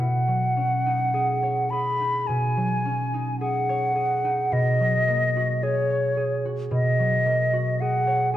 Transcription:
0.00 2.28 B2 soft
0.00 0.56 C#4 soft
0.00 1.72 F#5 medium
0.28 2.56 F#3 soft
0.57 2.84 C#4 soft
0.86 1.99 D#4 soft
1.14 1.71 G#4 soft
1.43 3.68 C#5 soft
1.70 3.40 G#4 soft
1.70 2.29 B5 medium
2.00 3.12 D#4 soft
2.27 4.51 B2 soft
2.27 3.40 G#5 medium
2.57 4.79 F#3 soft
2.85 6.75 C#4 soft
3.14 4.23 D#4 soft
3.40 3.94 G#4 soft
3.40 4.54 F#5 medium
3.69 5.89 C#5 soft
3.95 5.62 G#4 soft
4.24 8.14 D#4 soft
4.52 6.70 B2 soft
4.52 5.65 D#5 medium
4.80 6.98 F#3 soft
5.08 7.24 A#3 soft
5.37 6.44 F#4 soft
5.63 6.16 G#4 soft
5.63 6.46 C#5 medium
5.90 8.06 C#5 soft
6.17 7.80 G#4 soft
6.45 7.52 F#4 soft
6.71 8.36 B2 soft
6.71 7.82 D#5 medium
6.99 8.36 F#3 soft
7.25 8.36 A#3 soft
7.53 8.36 F#4 soft
7.80 8.33 G#4 soft
7.80 8.33 F#5 medium
8.07 8.36 C#5 soft

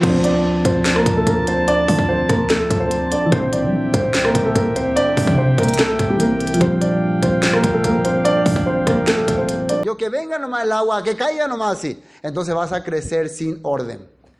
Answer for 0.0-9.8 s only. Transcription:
0.00 0.63 D2 loud
0.00 3.25 F3 medium
0.00 3.28 C4 medium
0.00 6.57 C4 medium
0.00 3.29 F4 medium
0.00 0.23 C5 medium
0.00 3.29 D5 medium
0.00 3.29 A5 medium
0.00 kick loud
0.00 closed hi-hat medium
0.00 crash loud
0.04 0.23 C4 medium
0.09 3.31 D4 medium
0.24 0.63 D4 medium
0.24 0.63 D5 medium
0.24 closed hi-hat medium
0.65 1.04 D2 loud
0.65 0.95 C4 medium
0.65 0.94 C5 medium
0.65 kick loud
0.65 closed hi-hat medium
0.86 snare loud
0.86 closed hi-hat medium
0.96 1.16 A#3 medium
0.96 1.15 A#4 medium
0.96 cross-stick loud
1.06 1.26 D2 loud
1.06 kick loud
1.06 closed hi-hat medium
1.17 1.27 A3 medium
1.17 1.26 A4 medium
1.27 1.86 D2 loud
1.27 1.46 A#3 medium
1.27 1.46 A#4 medium
1.27 kick loud
1.27 closed hi-hat medium
1.47 1.67 C4 medium
1.47 1.67 C5 medium
1.47 closed hi-hat medium
1.68 2.07 D4 medium
1.68 2.06 D5 loud
1.68 closed hi-hat medium
1.88 1.98 D3 loud
1.88 kick loud
1.88 open hi-hat medium
1.99 2.21 D2 loud
1.99 kick loud
2.09 2.29 C4 medium
2.09 2.28 C5 medium
2.19 2.29 E2 loud
2.29 2.69 D2 loud
2.29 2.49 A#3 medium
2.29 2.49 A#4 medium
2.29 kick loud
2.29 cross-stick medium
2.29 closed hi-hat medium
2.50 2.79 A3 medium
2.50 2.79 A4 medium
2.50 snare loud
2.50 closed hi-hat medium
2.71 3.10 D2 loud
2.71 kick loud
2.71 closed hi-hat medium
2.80 3.10 C4 medium
2.80 3.09 C5 medium
2.91 closed hi-hat medium
3.12 3.32 D4 medium
3.12 3.31 D5 medium
3.12 closed hi-hat medium
3.26 6.13 E3 medium
3.32 3.64 C2 loud
3.32 6.16 A#2 medium
3.32 3.52 C4 medium
3.32 9.83 G4 medium
3.32 3.51 C5 loud
3.32 6.58 E5 medium
3.32 9.83 G5 medium
3.32 kick loud
3.32 closed hi-hat medium
3.38 6.19 C4 medium
3.53 3.92 D4 medium
3.53 3.91 D5 medium
3.53 closed hi-hat medium
3.63 3.73 G3 loud
3.94 4.33 C2 loud
3.94 4.23 C4 medium
3.94 4.23 C5 medium
3.94 kick loud
3.94 closed hi-hat medium
4.14 snare loud
4.14 closed hi-hat medium
4.25 4.44 A#3 medium
4.25 4.44 A#4 medium
4.25 cross-stick loud
4.35 4.55 C2 loud
4.35 kick loud
4.35 closed hi-hat loud
4.45 4.55 A3 medium
4.45 4.55 A4 medium
4.55 4.78 C2 loud
4.55 4.75 A#3 medium
4.55 4.75 A#4 medium
4.55 kick medium
4.55 closed hi-hat medium
4.76 4.96 D2 loud
4.76 4.96 C4 medium
4.76 4.95 C5 medium
4.76 closed hi-hat medium
4.96 5.35 D4 medium
4.96 5.35 D5 loud
4.96 closed hi-hat medium
5.17 5.27 C2 loud
5.17 kick loud
5.17 open hi-hat medium
5.27 5.57 C3 loud
5.27 kick loud
5.38 5.57 C4 medium
5.38 5.57 C5 medium
5.58 5.98 C2 loud
5.58 5.78 A#3 medium
5.58 5.77 A#4 medium
5.58 kick loud
5.58 closed hi-hat medium
5.63 closed hi-hat medium
5.68 closed hi-hat medium
5.74 closed hi-hat medium
5.79 6.08 A3 medium
5.79 6.08 A4 medium
5.79 snare loud
5.79 closed hi-hat medium
5.99 6.58 C2 loud
5.99 kick loud
5.99 closed hi-hat medium
6.09 6.19 G3 medium
6.09 6.19 G4 medium
6.17 6.59 E3 soft
6.17 6.61 A#3 soft
6.17 6.39 A#4 medium
6.17 closed hi-hat medium
6.21 6.40 A#3 medium
6.21 6.62 C4 soft
6.40 closed hi-hat soft
6.47 closed hi-hat medium
6.54 9.82 F3 medium
6.54 closed hi-hat medium
6.60 7.20 G1 loud
6.60 9.83 G3 medium
6.60 6.81 C4 medium
6.60 9.83 D4 medium
6.60 6.80 C5 medium
6.60 9.83 F5 medium
6.60 kick loud
6.60 closed hi-hat medium
6.66 9.83 A#2 medium
6.81 7.20 D4 medium
6.81 7.20 D5 medium
6.81 closed hi-hat medium
7.23 7.62 G1 loud
7.23 7.52 C4 medium
7.23 7.52 C5 medium
7.23 kick loud
7.23 closed hi-hat medium
7.43 snare loud
7.43 closed hi-hat medium
7.53 7.73 A#3 medium
7.53 7.73 A#4 medium
7.53 cross-stick loud
7.64 7.83 G1 loud
7.64 kick loud
7.64 closed hi-hat loud
7.74 7.84 A3 medium
7.74 7.83 A4 medium
7.84 8.43 G1 loud
7.84 8.04 A#3 medium
7.84 8.03 A#4 medium
7.84 kick medium
7.84 closed hi-hat medium
8.05 8.24 C4 medium
8.05 8.24 C5 medium
8.05 closed hi-hat medium
8.25 8.64 D4 medium
8.25 8.64 D5 loud
8.25 closed hi-hat medium
8.46 8.55 G2 loud
8.46 kick medium
8.46 open hi-hat medium
8.56 8.78 G1 loud
8.56 kick loud
8.66 8.86 C4 medium
8.66 8.86 C5 medium
8.77 8.86 A1 loud
8.87 9.26 G1 loud
8.87 9.06 A#3 medium
8.87 9.06 A#4 medium
8.87 kick loud
8.87 cross-stick medium
8.87 closed hi-hat medium
9.07 9.37 A3 medium
9.07 9.37 A4 medium
9.07 snare loud
9.07 closed hi-hat medium
9.28 9.68 G1 loud
9.28 kick loud
9.28 closed hi-hat medium
9.38 9.68 C4 medium
9.38 9.67 C5 medium
9.49 closed hi-hat medium
9.69 9.83 D4 medium
9.69 9.83 D5 medium
9.69 closed hi-hat medium

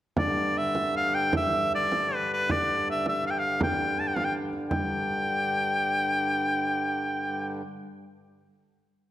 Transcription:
0.17 4.71 G2 medium
0.17 4.71 D3 medium
0.17 0.59 D5 medium
0.17 frame drum medium
0.35 frame drum soft
0.58 0.96 E5 medium
0.75 frame drum medium
0.94 1.16 F5 medium
0.94 frame drum soft
1.15 1.34 G5 medium
1.33 1.71 E5 medium
1.33 frame drum medium
1.54 frame drum soft
1.75 2.16 D5 medium
1.92 frame drum medium
2.11 2.32 B4 medium
2.11 frame drum soft
2.33 2.53 B4 medium
2.50 2.88 D5 medium
2.50 frame drum medium
2.68 frame drum soft
2.91 3.06 E5 medium
3.06 3.25 E5 medium
3.06 frame drum medium
3.24 3.32 F5 medium
3.24 frame drum soft
3.31 3.41 G5 medium
3.39 3.62 F5 medium
3.61 4.01 G5 medium
3.61 frame drum medium
3.79 frame drum soft
3.98 4.09 A5 medium
3.98 frame drum soft
4.07 4.18 G5 medium
4.17 4.26 F5 medium
4.17 frame drum medium
4.25 4.34 G5 medium
4.53 frame drum soft
4.69 7.62 G2 medium
4.69 7.62 D3 medium
4.69 7.57 G5 medium
4.69 frame drum medium

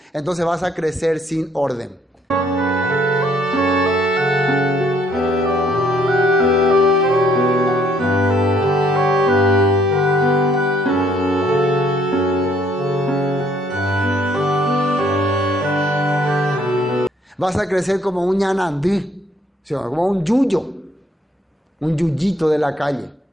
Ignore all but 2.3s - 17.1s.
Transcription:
2.30 2.90 F#2 medium
2.30 5.10 F#3 soft
2.30 2.79 C#4 medium
2.30 5.08 A4 loud
2.30 5.09 A4 medium
2.30 2.41 C#5 medium
2.58 3.24 B4 medium
2.88 3.42 C#3 medium
2.88 3.43 A4 medium
3.23 3.59 D5 medium
3.52 4.06 F#2 medium
3.52 3.80 C#4 medium
3.57 3.88 C#5 medium
3.84 4.38 A4 medium
3.84 4.19 E5 medium
4.17 4.97 C#3 medium
4.17 4.85 F#5 medium
4.48 4.75 C#4 medium
4.80 5.07 F#4 medium
5.11 5.77 E2 medium
5.11 5.66 B3 medium
5.11 10.83 D4 medium
5.11 7.94 G4 loud
5.11 7.97 G4 medium
5.11 5.47 E5 medium
5.15 7.98 E3 medium
5.46 6.10 D5 medium
5.75 6.29 B2 medium
5.75 6.29 G4 medium
6.08 6.42 F#5 medium
6.39 6.93 E2 medium
6.39 6.66 B3 medium
6.39 6.73 E5 medium
6.71 7.25 G4 medium
6.71 7.03 D5 medium
7.03 7.84 B2 medium
7.03 7.95 C#5 medium
7.35 7.62 B3 medium
7.67 7.94 F#5 medium
7.98 8.65 G2 medium
7.98 10.82 G3 medium
7.98 8.52 B3 medium
7.98 10.85 G4 loud
7.98 8.32 B4 medium
7.98 10.83 B4 medium
8.30 8.98 A4 medium
8.62 9.17 D3 medium
8.62 9.16 G4 medium
8.96 9.30 C#5 medium
9.26 9.81 G2 medium
9.26 9.53 B3 medium
9.26 9.64 B4 medium
9.58 10.11 G4 medium
9.89 10.70 D3 medium
9.89 10.50 B4 medium
10.21 10.48 B3 medium
10.54 10.90 B4 medium
10.54 10.80 F#5 medium
10.83 11.51 F#2 medium
10.83 11.39 C#4 medium
10.83 13.39 F#4 medium
10.88 13.70 F#3 soft
10.88 13.70 C#4 medium
10.88 13.68 A4 medium
10.88 13.09 A4 medium
11.49 12.03 C#3 medium
11.49 12.02 A4 medium
12.12 12.66 F#2 medium
12.12 12.39 C#4 medium
12.44 12.97 A4 medium
12.76 13.57 C#3 medium
13.08 13.34 C#4 medium
13.39 13.66 F#4 medium
13.69 14.25 G2 medium
13.69 16.53 G3 medium
13.69 16.56 D4 medium
13.69 16.54 A4 soft
13.69 16.54 B4 medium
13.69 14.36 B4 medium
13.69 16.54 F#5 soft
14.03 14.29 B3 medium
14.34 14.89 D3 medium
14.34 14.61 G4 medium
14.34 15.00 D5 medium
14.66 14.93 B3 medium
14.98 15.53 G2 medium
14.98 15.52 G4 medium
14.98 15.62 C#5 medium
15.61 16.58 D3 medium
15.61 16.15 D4 medium
15.61 16.22 B4 medium
16.25 16.60 G4 medium
16.25 16.52 A4 medium
16.54 17.07 B2 medium
16.54 17.07 A3 soft
16.54 17.07 B3 soft
16.54 17.07 D4 medium
16.54 17.07 F#4 medium
16.54 17.07 A4 medium
16.88 17.07 B3 medium

